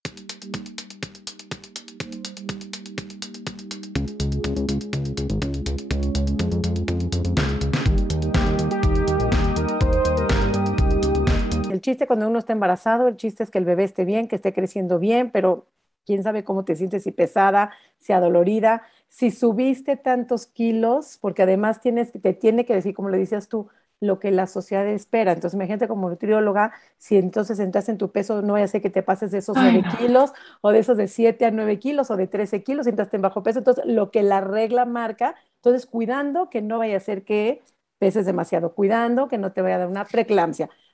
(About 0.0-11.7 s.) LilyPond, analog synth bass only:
\new Staff \with { instrumentName = "Analog synth bass" } { \clef bass \time 4/4 \key ees \mixolydian \tempo 4 = 123 r1 | r1 | des,16 r16 des,8 des,16 des,16 des,16 r16 des,8 des,16 aes,,16 des,8 des,16 r16 | des,8 des,8 f,16 f,16 f,8 f,8 f,16 f,16 des,8 des,16 r16 |
ees,16 r16 ees,8 ees,16 ees,16 ees,16 r16 ees,8 ees,16 bes,,16 ees,8 ees,16 r16 | ees,8 ees,8 g,16 g,16 g,8 des,8 des,16 des,16 ees,16 r16 ees,16 r16 | }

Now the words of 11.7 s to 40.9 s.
El chiste cuando uno está embarazado, el chiste es que el bebé esté bien, que esté creciendo bien, pero quién sabe cómo te sientes, si pesada, si adolorida, si subiste tantos kilos, porque además tienes, te tiene que decir, como le decías tú, lo que la sociedad espera. Entonces, imagínate como nutrióloga, si entonces entras en tu peso, no vaya a ser que te pases de esos 9 kilos o de esos de 7 a 9 kilos o de 13 kilos, entraste en bajo peso. Entonces, lo que la regla marca, entonces cuidando que no vaya a ser que peses demasiado, cuidando que no te vaya a dar una preeclampsia